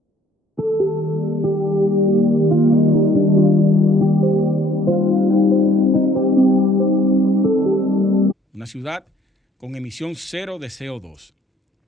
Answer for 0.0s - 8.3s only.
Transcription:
0.58 3.98 D#3 medium
0.58 3.98 G3 medium
0.58 3.98 A#3 medium
0.58 3.98 G4 medium
0.58 0.99 A4 medium
0.58 3.98 D5 medium
0.58 1.86 D6 loud
0.80 1.43 G4 medium
1.44 2.07 G4 medium
1.44 1.84 G4 medium
1.87 2.50 D6 medium
2.08 2.72 G4 medium
2.51 2.71 F4 medium
2.51 3.80 D6 medium
2.72 3.13 D#4 medium
2.72 3.35 G4 medium
2.95 4.01 D#3 medium
3.15 3.36 D4 medium
3.36 3.57 F4 medium
3.36 4.01 G4 medium
4.01 8.33 G3 medium
4.01 7.41 C4 medium
4.01 7.41 D#4 medium
4.01 4.42 G4 loud
4.01 5.29 G5 loud
4.23 4.86 C5 medium
4.87 5.28 F4 medium
4.87 5.50 C5 loud
5.30 5.92 G5 medium
5.51 6.14 C5 medium
5.94 6.15 D#4 medium
5.94 7.22 G5 loud
6.15 6.97 G4 medium
6.15 6.79 C5 medium
6.37 7.44 C4 medium
6.80 7.44 C5 medium
7.44 8.33 D#3 medium
7.44 8.33 A#3 medium
7.44 8.33 G4 medium
7.44 7.85 A4 loud
7.44 8.33 D5 medium
7.44 8.33 D6 loud
7.66 8.29 G4 medium
8.30 8.33 G4 loud
8.30 8.33 G4 medium

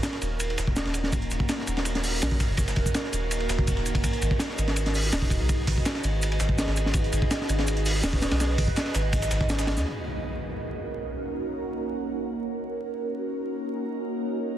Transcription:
0.03 snare loud
0.03 ride medium
0.03 shaker medium
0.12 snare soft
0.22 0.57 D#1 medium
0.22 ride medium
0.22 shaker medium
0.40 ride medium
0.40 shaker medium
0.50 ride soft
0.58 0.84 D#1 medium
0.58 snare loud
0.58 ride medium
0.58 shaker medium
0.67 kick medium
0.76 snare loud
0.76 ride medium
0.76 shaker medium
0.86 1.29 D#1 loud
0.86 snare soft
0.94 ride medium
0.94 shaker medium
1.04 snare soft
1.13 kick loud
1.13 ride medium
1.13 shaker medium
1.22 closed hi-hat soft
1.31 1.40 D#1 loud
1.31 ride medium
1.31 shaker medium
1.40 kick medium
1.49 snare loud
1.49 ride medium
1.49 shaker medium
1.59 snare soft
1.67 2.21 D#1 medium
1.67 ride medium
1.67 shaker medium
1.77 snare medium
1.77 snare soft
1.85 ride medium
1.85 shaker medium
1.95 snare medium
1.95 closed hi-hat soft
2.03 open hi-hat medium
2.03 shaker medium
2.22 2.48 A#1 loud
2.22 snare loud
2.22 ride medium
2.22 shaker medium
2.31 kick medium
2.40 kick medium
2.40 snare loud
2.40 ride medium
2.40 shaker medium
2.49 2.75 F#1 loud
2.57 kick loud
2.57 ride medium
2.57 shaker medium
2.68 snare loud
2.68 shaker medium
2.76 2.85 D#1 loud
2.76 kick medium
2.76 ride medium
2.86 kick medium
2.86 shaker medium
2.94 snare loud
2.94 ride medium
2.94 shaker medium
3.04 snare soft
3.13 3.48 D#1 medium
3.13 ride medium
3.13 shaker medium
3.31 ride medium
3.31 shaker medium
3.40 ride soft
3.49 3.75 D#1 loud
3.49 snare loud
3.49 ride medium
3.49 shaker medium
3.59 kick loud
3.67 kick loud
3.67 ride medium
3.67 shaker medium
3.77 4.02 D#1 medium
3.77 snare medium
3.86 ride medium
3.86 shaker medium
3.95 kick medium
3.95 ride medium
4.04 kick loud
4.04 ride loud
4.04 shaker medium
4.13 closed hi-hat soft
4.22 4.31 G#1 loud
4.22 ride medium
4.22 shaker medium
4.31 kick medium
4.39 snare loud
4.39 ride medium
4.39 shaker medium
4.49 snare soft
4.58 5.11 G#1 medium
4.58 ride medium
4.58 shaker medium
4.68 snare medium
4.68 snare soft
4.76 ride medium
4.76 shaker medium
4.86 snare soft
4.86 closed hi-hat soft
4.95 open hi-hat medium
4.95 shaker medium
5.13 5.39 D#1 loud
5.13 snare loud
5.13 ride medium
5.13 shaker medium
5.22 kick medium
5.30 kick loud
5.30 ride medium
5.30 shaker medium
5.41 5.66 B1 loud
5.49 kick loud
5.49 ride medium
5.49 shaker medium
5.67 5.76 G#1 loud
5.67 kick medium
5.67 open hi-hat medium
5.67 ride medium
5.78 kick medium
5.85 snare loud
5.85 ride medium
5.85 shaker medium
5.95 snare soft
5.95 snare medium
6.04 6.39 G#1 medium
6.04 ride medium
6.04 shaker medium
6.22 ride medium
6.22 shaker medium
6.32 ride soft
6.40 6.66 G#1 medium
6.40 snare loud
6.40 ride medium
6.40 shaker medium
6.49 kick medium
6.58 snare loud
6.58 ride medium
6.58 shaker medium
6.67 7.11 G#1 medium
6.67 snare soft
6.67 snare medium
6.76 ride medium
6.76 shaker medium
6.86 snare medium
6.94 kick loud
6.94 ride loud
6.94 shaker medium
7.04 closed hi-hat soft
7.12 7.21 G#1 loud
7.12 ride medium
7.12 shaker medium
7.22 kick medium
7.31 snare loud
7.31 ride medium
7.31 shaker medium
7.41 snare soft
7.49 8.02 G#1 medium
7.49 ride medium
7.49 shaker medium
7.59 snare medium
7.59 snare soft
7.67 ride medium
7.67 shaker medium
7.77 closed hi-hat soft
7.85 open hi-hat medium
7.85 shaker medium
8.03 8.30 D#1 loud
8.03 snare loud
8.03 ride medium
8.03 shaker medium
8.13 kick loud
8.22 snare loud
8.22 ride medium
8.22 shaker medium
8.31 8.57 B1 loud
8.31 snare loud
8.31 ride medium
8.40 snare loud
8.40 ride medium
8.40 shaker medium
8.58 8.67 G#1 loud
8.58 kick loud
8.58 open hi-hat medium
8.58 ride medium
8.68 kick medium
8.76 snare loud
8.76 ride medium
8.76 shaker medium
8.86 snare soft
8.86 snare medium
8.95 9.30 G#1 medium
8.95 snare loud
8.95 ride medium
8.95 shaker medium
9.13 kick loud
9.13 ride medium
9.13 shaker medium
9.22 snare loud
9.22 shaker medium
9.31 9.78 G#1 medium
9.31 snare loud
9.31 ride medium
9.31 shaker medium
9.41 kick medium
9.41 snare soft
9.49 snare loud
9.49 ride medium
9.49 shaker medium
9.59 snare loud
9.59 snare soft
9.59 shaker medium
9.67 snare loud
9.67 snare soft
9.67 ride medium
9.77 9.85 D#2 medium
9.77 snare medium
9.77 shaker medium
9.85 12.74 A#3 medium
9.85 12.74 C#4 medium
9.85 12.74 D#4 medium
9.85 12.74 F#4 medium
9.85 12.74 A#4 loud
9.85 impact medium
12.76 14.57 A#3 medium
12.76 14.57 C#4 medium
12.76 14.57 D#4 medium
12.76 14.57 F#4 medium
12.76 14.57 A#4 medium

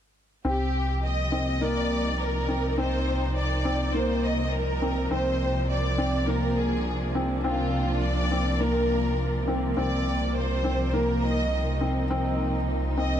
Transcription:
0.45 5.08 C2 medium
0.45 13.20 C3 medium
0.45 0.89 C4 medium
0.45 0.99 G4 medium
0.90 13.20 F3 medium
1.04 13.20 A#3 medium
1.04 1.62 D#5 medium
1.32 1.54 C4 medium
1.61 2.05 A#3 medium
1.61 2.20 D5 medium
1.80 5.11 D#4 medium
2.20 2.78 A#4 medium
2.49 2.71 C4 medium
2.78 3.22 C4 medium
2.78 3.32 C5 medium
3.36 3.94 D5 medium
3.65 3.87 C4 medium
3.94 4.38 A#3 medium
3.94 4.23 C5 medium
4.23 4.52 D#5 medium
4.52 5.11 A#4 medium
4.82 5.04 C4 medium
5.11 9.74 C2 medium
5.11 5.55 C4 medium
5.11 5.65 C5 medium
5.69 6.27 D5 medium
5.98 6.20 C4 medium
6.28 6.71 A#3 medium
6.28 6.57 A#4 medium
6.57 7.15 G#4 medium
6.62 9.77 D4 medium
7.15 7.37 C4 medium
7.44 7.88 C4 medium
7.44 7.98 F4 medium
8.01 8.60 D5 medium
8.31 8.53 C4 medium
8.60 9.04 A#3 medium
8.60 9.47 A#4 medium
9.48 9.70 C4 medium
9.77 13.20 C2 medium
9.77 10.21 C4 medium
9.77 10.31 D5 medium
10.35 10.93 C5 medium
10.64 10.86 C4 medium
10.94 11.38 A#3 medium
10.94 11.23 A#4 medium
11.20 13.20 D#4 medium
11.20 11.81 D#5 medium
11.81 12.03 C4 medium
12.11 12.54 C4 medium
12.98 13.19 C4 medium
12.98 13.20 D#5 medium

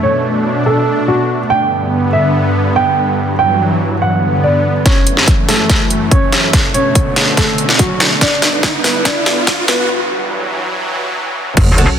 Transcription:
0.00 1.48 B2 medium
0.00 1.47 A3 medium
0.00 1.48 D4 medium
0.00 0.58 C#5 medium
0.66 0.95 A4 medium
1.08 1.37 F#4 medium
1.50 4.82 G2 medium
1.50 3.16 D3 medium
1.50 3.16 B3 medium
1.50 2.05 G5 medium
2.13 2.68 E5 medium
2.76 3.30 G5 medium
3.18 4.01 E3 medium
3.18 4.01 F#3 medium
3.39 3.93 G5 medium
4.02 4.85 D3 medium
4.02 4.85 B3 medium
4.02 4.31 F#5 medium
4.44 4.73 D5 medium
4.86 6.52 F#2 medium
4.86 6.52 E3 medium
4.86 8.18 A3 medium
4.86 5.40 C#4 medium
4.86 5.40 C#5 medium
4.86 kick medium
4.86 snare soft
4.86 closed hi-hat medium
4.86 riser medium
5.07 closed hi-hat medium
5.17 snare soft
5.28 kick medium
5.28 closed hi-hat medium
5.49 6.03 A3 medium
5.49 6.03 A4 medium
5.49 snare soft
5.49 open hi-hat medium
5.70 kick medium
5.70 snare medium
5.70 closed hi-hat medium
5.90 closed hi-hat medium
6.11 6.66 C#4 medium
6.11 6.66 C#5 medium
6.11 kick medium
6.11 closed hi-hat medium
6.32 snare medium
6.32 closed hi-hat medium
6.53 8.20 B2 medium
6.53 8.20 D3 medium
6.53 kick medium
6.53 snare medium
6.53 closed hi-hat medium
6.74 7.29 C#4 medium
6.74 7.29 C#5 medium
6.74 closed hi-hat medium
6.95 kick medium
6.95 closed hi-hat medium
7.16 snare medium
7.16 open hi-hat medium
7.37 7.67 A3 medium
7.37 7.67 A4 medium
7.37 kick medium
7.37 snare medium
7.37 closed hi-hat medium
7.58 closed hi-hat medium
7.69 snare medium
7.79 8.09 F#3 medium
7.79 8.09 F#4 medium
7.79 kick medium
7.79 closed hi-hat medium
8.00 snare medium
8.00 closed hi-hat medium
8.21 11.54 G2 medium
8.21 9.88 D3 medium
8.21 9.88 B3 medium
8.21 8.76 D4 medium
8.21 8.76 D5 medium
8.21 kick loud
8.21 snare medium
8.21 closed hi-hat medium
8.42 snare medium
8.42 closed hi-hat medium
8.63 kick medium
8.63 snare medium
8.63 closed hi-hat medium
8.84 9.04 B3 medium
8.84 9.04 B4 medium
8.84 snare medium
8.84 open hi-hat medium
9.05 9.60 D4 medium
9.05 9.60 D5 medium
9.05 kick loud
9.05 snare medium
9.05 closed hi-hat medium
9.26 snare medium
9.26 closed hi-hat medium
9.47 kick loud
9.47 snare medium
9.47 closed hi-hat medium
9.68 9.88 B3 medium
9.68 9.87 B4 medium
9.68 snare medium
9.68 closed hi-hat medium
9.89 11.55 E3 medium
9.89 11.55 F#3 medium
11.57 11.87 F#1 loud
11.57 11.99 F#3 medium
11.57 11.99 C#4 medium
11.57 11.99 A4 medium
11.57 kick loud
11.57 closed hi-hat medium
11.57 crash loud
11.57 sub drop medium
11.78 11.89 C#4 medium
11.78 11.89 F#4 medium
11.78 11.89 A4 loud
11.78 closed hi-hat medium

